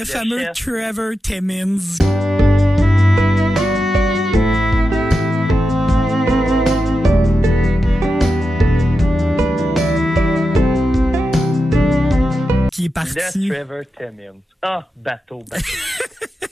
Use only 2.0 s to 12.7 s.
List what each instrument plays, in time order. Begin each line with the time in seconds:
Already playing: steel-string acoustic guitar G2 B3 D4 G4, felt piano G3 D4 B4, clean electric guitar G4
2.00 upright bass G2, steel-string acoustic guitar G3, cello D4, snare, tambourine, shaker
2.20 steel-string acoustic guitar D4, shaker
2.39 upright bass G1, steel-string acoustic guitar B3, clean electric guitar A4, kick
2.58 steel-string acoustic guitar D4, shaker
2.78 steel-string acoustic guitar G2, upright bass G2, cello E4, kick, shaker
2.98 steel-string acoustic guitar B3, shaker
3.17 upright bass G1, steel-string acoustic guitar D4, clean electric guitar B4, shaker
3.37 shaker
3.56 steel-string acoustic guitar G3, cello F#4, clean electric guitar D5, snare, tambourine, shaker
3.75 steel-string acoustic guitar D4, shaker
3.95 steel-string acoustic guitar B3, clean electric guitar D5, kick, shaker
4.14 steel-string acoustic guitar D4, shaker
4.32 upright bass A1, steel-string acoustic guitar A2, felt piano A3 E4 C5, cello E4, clean electric guitar A4, kick, shaker
4.53 steel-string acoustic guitar A3, shaker
4.73 steel-string acoustic guitar C4, kick
4.92 steel-string acoustic guitar E4, cello E4, clean electric guitar G4, shaker
5.11 upright bass A2, steel-string acoustic guitar E3, snare, tambourine, shaker
5.30 steel-string acoustic guitar C4, shaker
5.49 upright bass A1, steel-string acoustic guitar A3, cello C4, clean electric guitar A4, kick
5.69 steel-string acoustic guitar C4, shaker
5.88 steel-string acoustic guitar A2, kick, shaker
6.07 steel-string acoustic guitar A3, shaker
6.27 upright bass A1, steel-string acoustic guitar C4, clean electric guitar B4, shaker
6.46 steel-string acoustic guitar E4, shaker
6.66 steel-string acoustic guitar E3, clean electric guitar C5, snare, tambourine, shaker
6.85 steel-string acoustic guitar C4, shaker
7.03 upright bass E1, steel-string acoustic guitar E2, felt piano G3 E4, cello A3, clean electric guitar D5, kick, shaker
7.07 felt piano D5
7.24 steel-string acoustic guitar D4, shaker
7.44 steel-string acoustic guitar E2, cello B3, clean electric guitar A4, shaker
7.63 steel-string acoustic guitar G3, shaker
7.83 cello B3, steel-string acoustic guitar D4, kick
8.02 cello D4, steel-string acoustic guitar E4, clean electric guitar G4, shaker
8.20 upright bass E2, steel-string acoustic guitar E3, cello B3, snare, tambourine, shaker
8.41 steel-string acoustic guitar D4, shaker
8.60 upright bass E1, steel-string acoustic guitar G3, clean electric guitar A4, kick
8.79 steel-string acoustic guitar D4, shaker
8.99 upright bass E2, steel-string acoustic guitar E2, cello D4, kick, shaker
9.19 steel-string acoustic guitar G3, shaker
9.38 upright bass D2, steel-string acoustic guitar D4, clean electric guitar B4, shaker
9.57 steel-string acoustic guitar E4, shaker
9.76 steel-string acoustic guitar E3, clean electric guitar D5, snare, tambourine, shaker
9.81 cello E4
9.96 steel-string acoustic guitar D4, shaker
10.15 felt piano G3 E4 D5, steel-string acoustic guitar G3, clean electric guitar D5, kick, shaker
10.35 steel-string acoustic guitar D4, shaker
10.53 upright bass C2, steel-string acoustic guitar C3, felt piano G3 E4, cello C4, clean electric guitar A4, kick, shaker
10.57 felt piano C5
10.75 steel-string acoustic guitar G3, shaker
10.94 steel-string acoustic guitar C4, kick, shaker
11.13 steel-string acoustic guitar E4, clean electric guitar G4, shaker
11.33 upright bass C3, steel-string acoustic guitar E3, snare, tambourine, shaker
11.52 steel-string acoustic guitar C4, shaker
11.71 upright bass C2, steel-string acoustic guitar G3, cello D4, clean electric guitar A4, kick, shaker
11.91 steel-string acoustic guitar C4, shaker
12.10 steel-string acoustic guitar C3, cello C4, kick, shaker
12.30 steel-string acoustic guitar G3, snare, shaker
12.49 upright bass C2, cello G3, steel-string acoustic guitar C4, clean electric guitar B4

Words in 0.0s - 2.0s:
fameux chef, Trevor Timmins